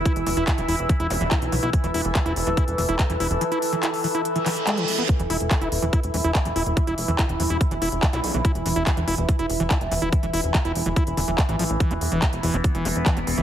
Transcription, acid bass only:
\new Staff \with { instrumentName = "Acid bass" } { \clef bass \time 4/4 \tempo 4 = 143 e'16 r16 e16 e'16 r16 e16 e'16 r16 e16 e'16 r16 e16 e'16 r16 e16 e'16 | r16 e16 e'16 r16 e16 e'16 r16 e16 e'16 r16 e16 e'16 r16 e16 e'16 r16 | e16 e'16 r16 e16 e'16 r16 e16 e'16 r16 e16 e16 r16 gis16 e16 r16 b16 | r16 e16 e'16 r16 e16 e'16 r16 e16 e'16 r16 e16 e'16 r16 e16 e'16 r16 |
e16 e'16 r16 e16 e'16 r16 e16 e'16 r16 e16 e'16 r16 e16 e'16 r16 e16 | e'16 r16 e16 e'16 r16 e16 e'16 r16 e16 e'16 r16 e16 e'16 r16 e16 e'16 | r16 e16 e'16 r16 e16 e'16 r16 e16 e'16 r16 d16 e16 r16 e16 f16 r16 | e16 f'16 r16 e16 f'16 r16 e16 f'16 r16 e16 f'16 r16 e16 f'16 r16 e16 | }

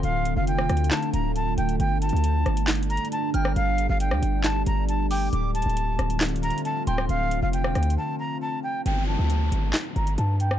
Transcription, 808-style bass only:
\new Staff \with { instrumentName = "808-style bass" } { \clef bass \time 4/4 \key g \minor \tempo 4 = 136 d,,8. f,,8 e,,16 d,8 r8 d,,4 d,,8 | g,,8. d,8. g,,4~ g,,16 r8. g,,8 | g,,8. g,,8 d,16 g,,4 g,,4. | d,,8. d,,8. d,,4~ d,,16 r8. d,,8 |
d,,8. f,,8 e,,16 d,8 r2 | g,,8. d,8. g,,8 r8 g,,8 g,4 | }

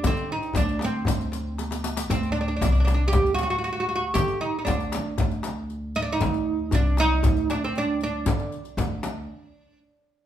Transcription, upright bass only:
\new Staff \with { instrumentName = "Upright bass" } { \clef bass \time 4/4 \tempo 4 = 117 d8 r8 d,4 d,2 | d,4 c,4 d,2 | d8 r8 d,4 d,2 | d,4 c,4 d,2 |
d8 r8 d,4 r2 | }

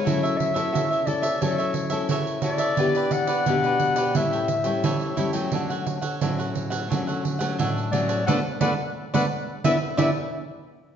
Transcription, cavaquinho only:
\new Staff \with { instrumentName = "Cavaquinho" } { \time 4/4 \key fis \minor \tempo 4 = 88 <fis' a' cis'' e''>16 <a' cis'' e''>16 r16 <a' cis'' e''>16 <fis' a' cis'' e''>16 <a' cis'' e''>8 <a' cis'' e''>16 <fis' a' cis'' e''>16 <a' cis'' e''>16 r16 <a' cis'' e''>16 <fis' a' cis'' e''>8 <fis' a' cis'' e''>16 <a' cis'' e''>16 | <e' g' b' d''>16 <g' b' d''>16 r16 <g' b' d''>16 <e' g' b' d''>16 <g' b' d''>8 <g' b' d''>16 <e' a' cis'' g''>16 <a' cis'' g''>16 r16 <a' cis'' g''>16 <e' a' cis'' g''>8 <e' a' cis'' g''>16 <a' cis'' g''>16 | <d' a' cis'' fis''>16 <a' cis'' fis''>16 r16 <a' cis'' fis''>16 <d' a' cis'' fis''>16 <a' cis'' fis''>8 <a' cis'' fis''>16 <d' a' cis'' fis''>16 <a' cis'' fis''>16 r16 <a' cis'' fis''>16 <d' a' cis'' fis''>8 <d' a' cis'' fis''>16 <a' cis'' fis''>16 | <a' b' d''>16 r16 <a' b' d''>16 r8 <a' b' d''>16 r8 <b' d'' e''>16 r16 <b' d'' e''>16 r4 r16 | }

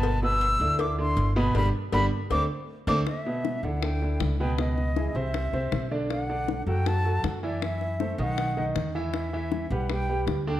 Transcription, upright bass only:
\new Staff \with { instrumentName = "Upright bass" } { \clef bass \time 4/4 \key g \major \tempo 4 = 158 g,,4. d,4. g,,4 | g,,8 r8 g,,8 r8 d,8 r4 d,8 | r4. d,4. cis,4~ | cis,4. c,4 c,8 b,,4~ |
b,,4. fis,4. fis,4~ | fis,4. b,,4. e,4~ | e,4. b,,4. d,4 | }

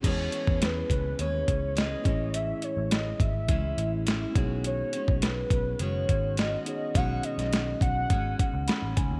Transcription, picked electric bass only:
\new Staff \with { instrumentName = "Picked electric bass" } { \clef bass \time 4/4 \key b \mixolydian \tempo 4 = 104 e,8 r16 e,8. cis,8 dis,8 cis,4 a,,8~ | a,,8 r16 a,,8. gis,,8 cis,8 a,,4 b,,8~ | b,,8 r16 b,,8. b,,8 fis,,8 gis,,4 r8 | b,,8 r16 b,,8. b,,8 gis,,8 r16 cis,16 r16 a,,16 cis,16 dis,16 | }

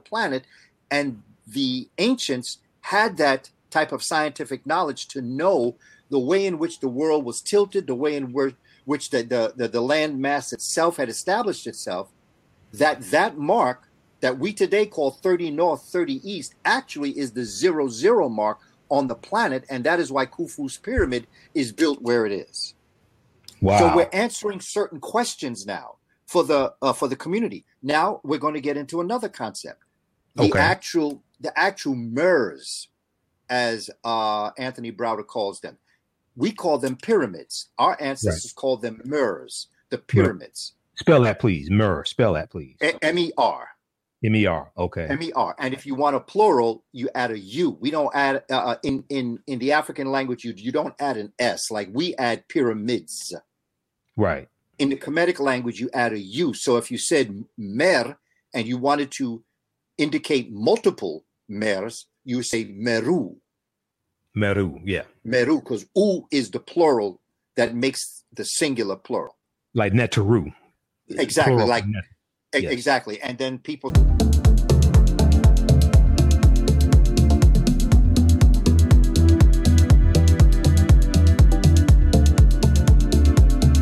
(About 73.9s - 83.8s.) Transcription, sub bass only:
\new Staff \with { instrumentName = "Sub bass" } { \clef bass \time 4/4 \key d \dorian \tempo 4 = 121 r16 d,16 d,16 r8. d,16 r8. d,16 r8. d,16 r16 | r16 d,16 d,16 r8. d,16 r8. d,16 r8. d,,16 r16 | r16 e,16 e,16 r8. e,16 r8. e,16 r8. e,16 r16 | r16 e,16 e,16 r8. e,16 r8. e,16 r8. e,16 r16 |
r16 d,16 d,16 r8. d,16 r8. d,16 r8. d,16 r16 | }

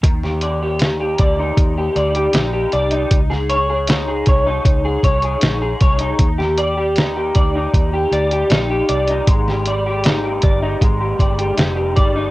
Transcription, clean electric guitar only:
\new Staff \with { instrumentName = "Clean electric guitar" } { \time 4/4 \key ees \major \tempo 4 = 78 ees16 g'16 d''16 g'16 ees'16 g'16 d''16 ees'8 g'16 d''16 g'16 ees'16 g'16 d''16 ees'16 | r16 aes'16 des''16 aes'16 ees'16 aes'16 des''16 ees'8 aes'16 des''16 aes'16 ees'16 aes'16 des''16 ees'16 | r16 g'16 d''16 g'16 ees'16 g'16 d''16 ees'8 g'16 d''16 g'16 ees'16 g'16 d''16 ees'16 | aes16 g'16 d''16 g'16 ees'16 g'16 d''16 ees'16 aes16 g'16 d''16 g'16 ees'16 g'16 d''16 ees'16 | }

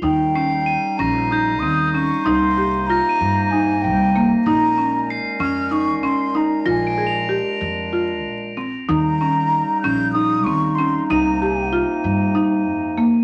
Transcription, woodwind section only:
\new Staff \with { instrumentName = "Woodwind section" } { \clef bass \time 7/8 \key ees \mixolydian \tempo 4 = 95 << { ees'2.~ ees'8~ | ees'2.~ ees'8 | des'2.~ des'8 | d'2.~ d'8 |
ees'2.~ ees'8~ | ees'2.~ ees'8 | } \\ { <des g>2.~ <des g>8 | <c bes>2.~ <c bes>8 | <bes, aes>2.~ <bes, aes>8~ | <bes, aes>2.~ <bes, aes>8 |
<des g>2.~ <des g>8 | <c bes>2.~ <c bes>8 | } >> }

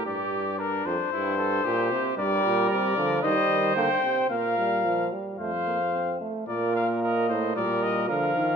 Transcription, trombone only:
\new Staff \with { instrumentName = "Trombone" } { \clef bass \time 4/4 \key bes \major \tempo 4 = 112 r1 | g4. f8 g4 bes8 c'8 | bes8 g8 f8 g8 a8 bes8 c'8 a8 | bes2 g4 f4 | }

